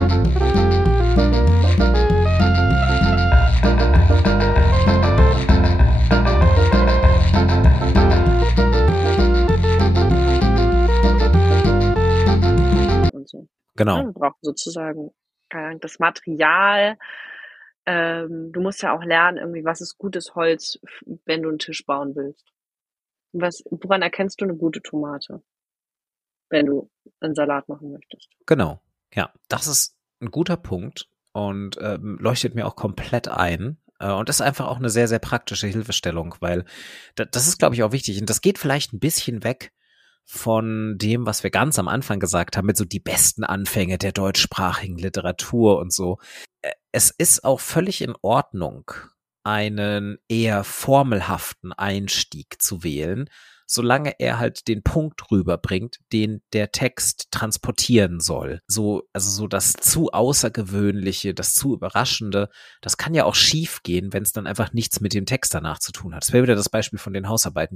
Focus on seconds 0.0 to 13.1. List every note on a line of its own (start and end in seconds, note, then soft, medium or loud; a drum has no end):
0.00 0.24 F1 loud
0.09 0.20 C4 medium
0.09 0.20 F4 medium
0.09 0.20 A4 medium
0.09 short guiro medium
0.24 0.49 C2 medium
0.24 high conga soft
0.24 low conga medium
0.24 long guiro medium
0.36 0.38 F#4 medium
0.40 0.45 C4 medium
0.40 0.45 F4 medium
0.40 0.84 G4 loud
0.40 0.46 A4 medium
0.54 0.80 F1 loud
0.54 0.77 C4 medium
0.54 0.78 F4 medium
0.54 0.78 A4 medium
0.54 high conga medium
0.54 short guiro medium
0.71 short guiro medium
0.85 1.48 A#1 loud
0.85 1.01 G4 medium
0.85 high conga soft
0.85 low conga medium
0.85 long guiro medium
1.00 1.16 F4 medium
1.16 1.22 D4 medium
1.16 1.32 D4 medium
1.16 1.22 F4 medium
1.16 1.23 A#4 medium
1.16 high conga medium
1.16 short guiro medium
1.32 1.62 A#3 medium
1.32 1.43 D4 medium
1.32 1.44 F4 medium
1.32 1.44 A#4 medium
1.32 short guiro medium
1.47 1.73 F2 medium
1.47 high conga soft
1.47 low conga medium
1.47 long guiro medium
1.63 1.68 D4 medium
1.63 1.69 F4 medium
1.63 1.69 C5 medium
1.78 2.03 A#1 medium
1.78 2.00 D4 medium
1.78 2.01 F4 medium
1.78 2.01 A#4 medium
1.78 high conga medium
1.78 short guiro medium
1.94 2.24 G#4 medium
1.94 short guiro medium
2.09 2.71 F1 loud
2.09 high conga soft
2.09 low conga medium
2.09 long guiro medium
2.25 2.40 D#5 medium
2.40 2.46 C4 medium
2.40 2.46 F4 medium
2.40 2.46 A4 medium
2.40 2.85 F5 medium
2.40 high conga medium
2.40 short guiro medium
2.55 2.67 C4 medium
2.55 2.68 F4 medium
2.55 2.67 A4 medium
2.55 short guiro medium
2.71 2.96 C2 medium
2.71 high conga soft
2.71 low conga medium
2.71 long guiro medium
2.82 2.84 E5 medium
2.87 2.93 C4 medium
2.87 2.93 F4 medium
2.87 2.93 A4 medium
2.87 3.16 F5 loud
3.01 3.26 F1 loud
3.01 3.25 C4 medium
3.01 3.25 F4 medium
3.01 high conga medium
3.01 low conga medium
3.01 short guiro medium
3.05 3.25 A4 medium
3.12 3.15 E5 medium
3.17 3.47 F5 medium
3.17 short guiro medium
3.32 3.94 A#1 loud
3.32 bombo low medium
3.32 bombo rim medium
3.32 high conga soft
3.32 long guiro medium
3.63 3.69 D4 medium
3.63 3.70 F4 medium
3.63 3.70 A#4 medium
3.63 bombo rim medium
3.63 high conga medium
3.63 short guiro medium
3.78 3.90 D4 medium
3.78 3.90 F4 medium
3.78 3.90 A#4 medium
3.78 bombo rim medium
3.78 short guiro medium
3.94 4.19 F2 medium
3.94 bombo low medium
3.94 bombo rim medium
3.94 high conga soft
3.94 low conga medium
3.94 long guiro medium
4.09 4.15 D4 medium
4.09 4.15 F4 medium
4.09 4.15 A#4 medium
4.25 4.50 G1 loud
4.25 4.47 D4 medium
4.25 4.47 F4 medium
4.25 4.47 A#4 medium
4.25 bombo rim medium
4.25 high conga medium
4.25 short guiro medium
4.40 4.71 A#4 medium
4.40 bombo rim medium
4.40 short guiro medium
4.56 5.18 F1 loud
4.56 bombo low medium
4.56 bombo rim medium
4.56 high conga soft
4.56 long guiro medium
4.72 4.86 C5 medium
4.87 4.92 C4 medium
4.87 4.93 F4 medium
4.87 4.93 A4 medium
4.87 5.02 C5 medium
4.87 bombo rim medium
4.87 high conga medium
4.87 short guiro medium
5.02 5.13 C4 medium
5.02 5.14 F4 medium
5.02 5.14 A4 medium
5.02 5.18 D5 medium
5.02 bombo rim medium
5.02 short guiro medium
5.18 5.43 C2 medium
5.18 5.32 A4 medium
5.18 5.33 C5 loud
5.18 bombo low medium
5.18 bombo rim medium
5.18 high conga soft
5.18 low conga medium
5.18 long guiro medium
5.34 5.39 C4 medium
5.34 5.39 F4 medium
5.34 5.39 A4 medium
5.49 5.74 F1 loud
5.49 5.70 C4 medium
5.49 5.71 F4 medium
5.49 5.71 A4 medium
5.49 bombo low medium
5.49 bombo rim medium
5.49 high conga medium
5.49 low conga medium
5.49 short guiro medium
5.64 bombo rim medium
5.64 short guiro medium
5.79 6.41 A#1 loud
5.79 bombo low medium
5.79 bombo rim medium
5.79 high conga soft
5.79 long guiro medium
6.11 6.16 D4 medium
6.11 6.16 F4 medium
6.11 6.16 A#4 loud
6.11 bombo rim medium
6.11 high conga medium
6.11 short guiro medium
6.25 6.37 D4 medium
6.25 6.37 F4 medium
6.25 6.37 G4 medium
6.25 6.41 D5 loud
6.25 bombo rim medium
6.25 short guiro medium
6.41 6.66 F2 medium
6.41 6.56 C5 medium
6.41 bombo low medium
6.41 bombo rim medium
6.41 high conga soft
6.41 low conga medium
6.41 long guiro medium
6.56 6.62 D4 medium
6.56 6.62 F4 medium
6.56 6.71 A#4 medium
6.56 6.63 A#4 medium
6.71 6.97 A#1 loud
6.71 6.94 D4 medium
6.71 6.94 F4 medium
6.71 6.94 A#4 medium
6.71 6.85 C5 medium
6.71 bombo rim medium
6.71 high conga medium
6.71 short guiro medium
6.81 6.84 B4 medium
6.86 7.17 C5 loud
6.86 bombo rim medium
6.86 short guiro medium
7.03 7.65 F1 loud
7.03 bombo low medium
7.03 bombo rim medium
7.03 high conga soft
7.03 long guiro medium
7.33 7.40 C4 medium
7.33 7.40 F4 medium
7.33 7.40 A4 loud
7.33 bombo rim medium
7.33 high conga medium
7.33 short guiro medium
7.48 7.60 C4 medium
7.48 7.60 F4 medium
7.48 7.61 A4 medium
7.48 bombo rim medium
7.48 short guiro medium
7.64 7.89 C2 medium
7.64 bombo low medium
7.64 bombo rim medium
7.64 high conga soft
7.64 low conga medium
7.64 long guiro medium
7.81 7.86 C4 medium
7.81 7.86 F4 medium
7.81 7.86 A4 medium
7.95 8.20 F1 loud
7.95 8.17 C4 medium
7.95 8.18 F4 medium
7.95 8.12 G4 loud
7.95 8.18 A4 loud
7.95 bombo low medium
7.95 bombo rim medium
7.95 high conga medium
7.95 short guiro medium
8.10 8.43 F4 loud
8.10 bombo rim medium
8.10 short guiro medium
8.26 8.88 A#1 loud
8.26 high conga soft
8.26 low conga medium
8.26 long guiro medium
8.42 8.49 A#4 loud
8.56 8.62 D4 medium
8.56 8.63 F4 medium
8.56 8.73 A#4 loud
8.56 8.63 A#4 medium
8.56 high conga medium
8.56 short guiro medium
8.72 8.84 D4 medium
8.72 8.84 F4 medium
8.72 8.88 A4 medium
8.72 8.84 A#4 medium
8.72 short guiro medium
8.88 9.12 F2 medium
8.88 9.19 G4 loud
8.88 high conga soft
8.88 low conga medium
8.88 long guiro medium
9.03 9.08 D4 medium
9.03 9.09 F4 medium
9.03 9.09 A#4 medium
9.18 9.43 A#1 medium
9.18 9.40 D4 medium
9.18 9.47 F4 medium
9.18 9.40 F4 medium
9.18 9.40 A#4 medium
9.18 high conga medium
9.18 short guiro medium
9.34 short guiro medium
9.48 10.11 F1 loud
9.48 9.55 A4 loud
9.48 high conga soft
9.48 low conga medium
9.48 long guiro medium
9.64 9.78 A4 medium
9.79 9.85 C4 medium
9.79 9.85 F4 medium
9.79 9.87 G4 medium
9.79 9.85 A4 medium
9.79 high conga medium
9.79 short guiro medium
9.94 10.06 C4 medium
9.94 10.06 F4 medium
9.94 10.02 F4 medium
9.94 10.06 A4 medium
9.94 short guiro medium
10.01 10.09 G4 medium
10.10 10.35 C2 medium
10.10 10.40 F4 medium
10.10 high conga soft
10.10 low conga medium
10.10 long guiro medium
10.26 10.31 C4 medium
10.26 10.32 F4 medium
10.26 10.32 A4 medium
10.41 10.66 A1 loud
10.41 10.63 C4 medium
10.41 10.63 F4 medium
10.41 10.57 G4 medium
10.41 10.63 G4 medium
10.41 high conga medium
10.41 short guiro medium
10.56 10.86 F4 loud
10.56 short guiro medium
10.72 11.34 A#1 loud
10.72 high conga soft
10.72 long guiro medium
10.88 11.13 A#4 loud
11.03 11.09 D4 medium
11.03 11.09 F4 medium
11.03 11.09 A#4 medium
11.03 high conga medium
11.03 short guiro medium
11.14 11.18 A#4 medium
11.18 11.30 D4 medium
11.18 11.30 F4 medium
11.18 11.27 A4 medium
11.18 11.31 A#4 medium
11.18 short guiro medium
11.33 11.59 F2 medium
11.33 11.66 G4 loud
11.33 high conga soft
11.33 low conga medium
11.33 long guiro medium
11.50 11.55 D4 medium
11.50 11.55 F4 medium
11.50 11.55 A#4 medium
11.64 11.89 G1 loud
11.64 11.87 D4 medium
11.64 11.94 F4 medium
11.64 11.87 F4 medium
11.64 11.87 A#4 medium
11.64 high conga medium
11.64 low conga medium
11.64 short guiro medium
11.80 short guiro medium
11.95 12.57 F1 loud
11.95 12.27 A4 loud
11.95 high conga soft
11.95 long guiro medium
12.26 12.32 C4 medium
12.26 12.32 F4 medium
12.26 12.34 G4 medium
12.26 12.32 A4 medium
12.26 high conga medium
12.26 short guiro medium
12.42 12.54 C4 medium
12.42 12.89 F4 medium
12.42 12.54 F4 medium
12.42 12.54 A4 medium
12.42 short guiro medium
12.57 12.82 C2 medium
12.57 high conga soft
12.57 low conga medium
12.57 long guiro medium
12.72 12.79 C4 medium
12.72 12.79 F4 medium
12.72 12.79 A4 medium
12.72 high conga loud
12.88 13.10 F1 loud
12.88 13.10 C4 medium
12.88 13.10 F4 medium
12.88 13.04 G4 medium
12.88 13.10 A4 medium
12.88 short guiro medium
13.03 13.10 F4 medium
13.03 low conga medium
13.03 short guiro medium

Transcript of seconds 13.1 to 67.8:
und so. Genau. Ja, wir brauchen sozusagen das Material. Ähm, du musst ja auch lernen, irgendwie, was ist gutes Holz, wenn du einen Tisch bauen willst. Was, woran erkennst du eine gute Tomate, wenn du einen Salat machen möchtest? Genau. Ja, das ist ein guter Punkt und ähm, leuchtet mir auch komplett ein. Äh, Und ist einfach auch eine sehr, sehr praktische Hilfestellung, weil da, das ist, glaube ich, auch wichtig. Und das geht vielleicht ein bisschen weg von dem, was wir ganz am Anfang gesagt haben, mit so die besten Anfänge der deutschsprachigen Literatur und so. Äh, Es ist auch völlig in Ordnung, einen eher formelhaften Einstieg zu wählen, solange er halt den Punkt rüberbringt, den der Text transportieren soll. So, also so das zu Außergewöhnliche, das zu Überraschende, das kann ja auch schief gehen, wenn es dann einfach nichts mit dem Text danach zu tun hat. Das wäre wieder das Beispiel von den Hausarbeiten,